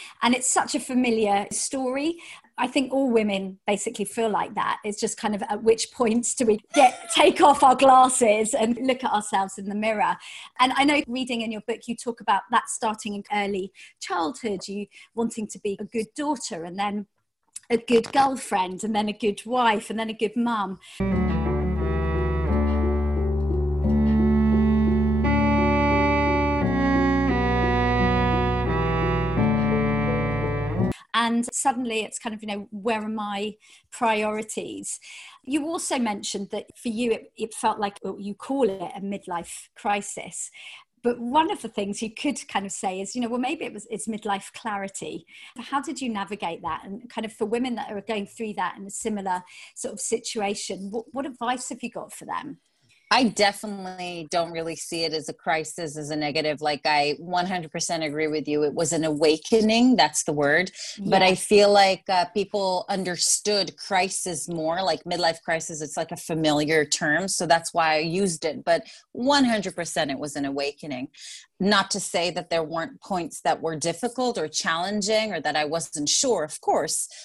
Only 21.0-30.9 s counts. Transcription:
Already playing: double bass B1, felt piano B1 G4 A4, cello G3
21.11 double bass D2, felt piano D2, cello F#3
21.30 cello E3
21.45 cello D3, felt piano F#4
21.63 cello F#3
21.79 cello E3, felt piano G4
22.14 felt piano F#4
22.47 felt piano D2, cello D3
22.83 felt piano F#4
23.16 felt piano G4
23.50 felt piano F#4
23.84 felt piano D2, cello A3
24.19 felt piano F#4
24.52 felt piano G4
24.87 felt piano F#4
25.23 felt piano A2, cello D4
25.58 felt piano F#4
25.91 felt piano G4
26.27 felt piano F#4
26.61 felt piano B1, double bass B1, cello C#4
26.95 felt piano F#4
27.29 cello B3, felt piano G4
27.63 felt piano F#4
27.99 felt piano F#2
28.33 felt piano F#4
28.67 cello E3, felt piano G4
29.02 felt piano F#4
29.37 felt piano A1, double bass A1, cello D3
29.71 felt piano A4
30.07 felt piano B4
30.42 felt piano A4
30.78 felt piano B1, double bass B1, cello G3

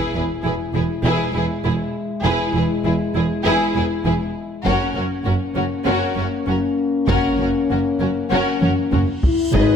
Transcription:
Already playing: french horn section G#3 E4, viola section E4, violin section G#4 B4
0.14 double bass section E1, cello section E2, viola section E4, violin section G#4 B4
0.44 double bass section E1, cello section E2, viola section E4, violin section G#4 B4
0.74 double bass section E1, cello section E2, viola section E4, violin section G#4 B4
1.04 double bass section E1, cello section E2, viola section E4, violin section G#4 B4
1.34 double bass section E1, cello section E2, viola section E4, violin section G#4 B4
1.64 double bass section E1, cello section E2, viola section E4, violin section G#4 B4
2.24 double bass section E1, cello section E2, viola section E4, violin section G#4 B4
2.53 double bass section E1, cello section E2, viola section E4, violin section G#4 B4
2.84 double bass section E1, cello section E2, viola section E4, violin section G#4 B4
3.15 double bass section E1, cello section E2, viola section E4, violin section G#4 B4
3.44 double bass section E1, cello section E2, viola section E4, violin section G#4 B4
3.75 double bass section E1, cello section E2, viola section E4, violin section G#4 B4
4.05 double bass section E1, cello section E2, viola section E4, violin section G#4 B4
4.65 double bass section F#1, cello section F#2, french horn section A#3 C#4, viola section C#4, violin section F#4 A#4, taiko
4.95 double bass section F#1, cello section F#2, viola section C#4, violin section F#4 A#4
5.24 double bass section F#1, cello section F#2, viola section C#4, violin section F#4 A#4
5.55 double bass section F#1, cello section F#2, viola section C#4, violin section F#4 A#4
5.85 double bass section F#1, cello section F#2, viola section C#4, violin section F#4 A#4
6.16 double bass section F#1, cello section F#2, viola section C#4, violin section F#4 A#4
6.46 double bass section F#1, cello section F#2, viola section C#4, violin section F#4 A#4
7.08 double bass section F#1, cello section F#2, viola section C#4, violin section F#4 A#4, taiko, reverse cymbal
7.39 double bass section F#1, cello section F#2, viola section C#4, violin section F#4 A#4
7.70 double bass section F#1, cello section F#2, viola section C#4, violin section F#4 A#4
8.00 double bass section F#1, cello section F#2, viola section C#4, violin section F#4 A#4
8.30 double bass section F#1, cello section F#2, viola section C#4, violin section F#4 A#4
8.60 double bass section F#1, cello section F#2, viola section C#4, violin section F#4 A#4, taiko high
8.92 double bass section F#1, cello section F#2, viola section C#4, violin section F#4 A#4, taiko low-mid
9.23 french horn section E4, taiko low
9.53 double bass section G#1, tuba G#1, timpani G#2, cello section G#2, french horn section D#4, viola section G#4, violin section B4 D#5, taiko, sub drop

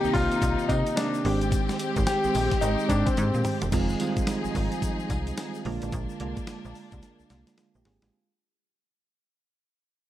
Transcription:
Already playing: string section C3 A#3 D#4, synth keys D#3 A#3 C4 G4, grand piano G4
0.04 fm bass C2, synth keys D#3 A#3 C4 G4, shaker
0.13 fm bass C2, grand piano F4, kick, open hi-hat, tambourine
0.31 closed hi-hat, shaker
0.42 fm bass C2, kick, closed hi-hat, tambourine, shaker
0.59 shaker
0.68 fm bass C3, grand piano D#4, kick, closed hi-hat, tambourine
0.87 closed hi-hat, shaker
0.96 grand piano D4, snare, closed hi-hat, tambourine, shaker
1.14 shaker
1.25 fm bass G#1, synth keys D#3 G#3 C4 G4, string section G#3 C4 G4, open hi-hat
1.41 closed hi-hat, shaker
1.52 kick, closed hi-hat, tambourine, shaker
1.69 snare, shaker
1.79 closed hi-hat, tambourine, shaker
1.96 fm bass G#1, synth keys D#3 G#3 C4 G4, kick, closed hi-hat, shaker
2.07 grand piano G4, snare, closed hi-hat, tambourine, shaker
2.24 fm bass A#1, synth keys D#3 G#3 C4 G4, shaker
2.34 fm bass A#1, open hi-hat, tambourine, shaker
2.51 kick, snare, closed hi-hat, shaker
2.61 fm bass G#1, grand piano D#4, closed hi-hat, tambourine, shaker
2.79 shaker
2.89 fm bass G#2, grand piano D4, kick, closed hi-hat, tambourine, shaker
3.06 grand piano C4, kick, closed hi-hat, shaker
3.17 fm bass G#2, closed hi-hat, high tom, shaker
3.34 fm bass A#2, shaker
3.44 mid tom, open hi-hat, shaker
3.62 fm bass E1, closed hi-hat, floor tom, shaker
3.72 fm bass F1, synth keys D#3 G#3 C4 F4, string section F3 D#4 G#4, kick, closed hi-hat, crash, tambourine, shaker
3.89 shaker
4.00 synth keys D#3 G3 C4 F4, closed hi-hat, tambourine
4.07 synth keys G#3
4.17 fm bass G#1, kick, closed hi-hat, shaker
4.27 snare, closed hi-hat, tambourine, shaker
4.45 fm bass G#1, shaker
4.55 fm bass G#1, kick, open hi-hat, tambourine, shaker
4.72 closed hi-hat, shaker
4.82 kick, closed hi-hat, tambourine, shaker
5.00 shaker
5.10 fm bass C2, kick, closed hi-hat, tambourine, shaker
5.27 closed hi-hat, shaker
5.37 snare, closed hi-hat, tambourine, shaker
5.54 shaker
5.65 fm bass A#1, synth keys D3 G#3 A#3 F4, string section G#3 A#3 D4, open hi-hat
5.82 fm bass A1, closed hi-hat, shaker
5.92 fm bass A#1, kick, closed hi-hat, shaker
6.09 shaker
6.20 fm bass C2, synth keys D3 G#3 A#3 F4, closed hi-hat
6.37 kick, closed hi-hat, shaker
6.47 snare, closed hi-hat, shaker
6.65 fm bass A#1, shaker
6.75 open hi-hat, shaker
6.92 fm bass C2, kick, closed hi-hat, shaker
7.02 snare, closed hi-hat, shaker
7.19 fm bass C2, shaker
7.30 fm bass C2, snare, closed hi-hat, shaker
7.47 snare, closed hi-hat, shaker
7.58 synth keys G#3 F4, snare, closed hi-hat, shaker
7.75 fm bass A#1, synth keys A#3 G4, shaker
7.85 fm bass G#1, synth keys C4 G#4, snare, open hi-hat
8.02 fm bass A1, synth keys G#3 F4, snare, closed hi-hat, shaker

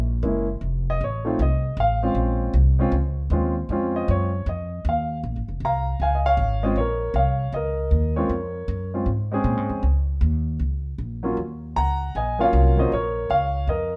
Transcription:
Already playing: upright bass A#1
0.23 upright bass F#1, grand piano G#3 A#3 C#4 E4
0.61 upright bass F1
0.90 grand piano D#5
1.01 upright bass A1, grand piano C#5
1.25 grand piano A3 C4 D#4 F4
1.39 upright bass C2, grand piano D#5
1.77 upright bass A1, grand piano F5
2.03 grand piano G#3 C4 C#4 F4
2.15 upright bass A#1
2.54 upright bass C2
2.79 grand piano G#3 C4 C#4 F4
2.92 upright bass C#2
3.30 upright bass D#2, grand piano G#3 C4 C#4 F4
3.69 upright bass F2, grand piano G#3 C4 C#4 F4
3.96 grand piano D#5
4.08 upright bass F#2, grand piano C#5
4.46 upright bass F2, grand piano D#5
4.85 upright bass D#2
4.89 grand piano F5
5.23 upright bass A#1
5.36 upright bass G#1
5.48 upright bass F1
5.60 upright bass C2
5.65 grand piano F5 A#5
6.00 upright bass C#2, grand piano F5 G#5
6.15 grand piano D#5
6.26 grand piano C#5 F5
6.37 upright bass G#1
6.63 grand piano G#3 C4 C#4 F4 C5 D#5
6.76 upright bass A#1, grand piano C#5
6.80 grand piano A#4
7.14 upright bass C2, grand piano C#5 F5
7.52 upright bass C#2, grand piano A#4 D#5
7.91 upright bass D#2
8.16 grand piano G#3 C4 C#4 F4 A#4 C#5
8.29 upright bass F2
8.68 upright bass F#2
8.94 grand piano G#3 C4 C#4 F4
9.06 upright bass G#2
9.32 grand piano G#3 C4 C#4 G#4
9.44 upright bass A#2
9.57 upright bass G#2
9.69 upright bass F2
9.83 upright bass C#2
10.21 upright bass D#2
10.59 upright bass C#2
10.98 upright bass A#1
11.23 grand piano F#3 A#3 C#4 F4
11.37 upright bass D#2
11.76 upright bass C#2, grand piano F#5 A#5
12.15 upright bass A#1, grand piano D#5 G#5
12.39 grand piano F#3 A#3 C#4 F4 C#5 F5
12.53 upright bass C2
12.77 grand piano F#3 A#3 C#4 F4 C5 D#5
12.92 upright bass A#1, grand piano A#4 C#5
13.30 upright bass C#2, grand piano C#5 F5
13.67 upright bass F2, grand piano A#4 D#5

